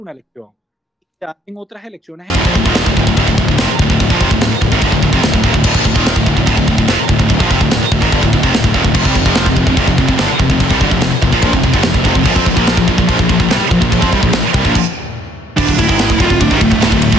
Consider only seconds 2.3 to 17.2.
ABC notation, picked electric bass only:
X:1
M:4/4
L:1/16
Q:1/4=145
K:Dm
V:1 name="Picked electric bass" clef=bass
D,,, B,,, D,,, _E,,,2 D,,, D,,, D,,, D,,, D,,, D,,, D,,, F,,, z D,,, D,,, | D,,, B,,, F,,, D,,, D,,, z D,,, ^G,,, =G,,, D,,, D,,, F,,, D,,, D,,, _E,,, D,,, | D,,, B,,, D,,, _E,,,2 D,,, D,,, D,,, D,,, D,,, D,,, D,,, F,,, z D,,, D,,, | D,,, B,,, F,,, D,,, D,,, z D,,, ^G,,, =G,,, D,,, D,,, F,,, D,,, D,,, _E,,, D,,, |
F,,, C,, F,,, F,,,2 F,,, F,,, F,,, F,,, F,,, F,,, F,,, G,,, z F,,, F,,, | F,,, C,, G,,, F,,, F,,, z F,,, B,,, B,,, F,,, F,,, G,,, F,,, F,,, F,,, F,,, | B,,, F,, B,,, B,,,2 B,,, B,,, B,,, B,,, B,,, B,,, B,,, C,, z B,,, B,,, | B,,, F,, C,, B,,, B,,, z C,, B,,, z8 |
D,,, D,,, D,,, ^G,,,2 D,,, D,,, D,,, D,,, G,,, D,,, D,,, D,,, D,,,2 _E,,, |]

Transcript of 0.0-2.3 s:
una elección. Ya en otras elecciones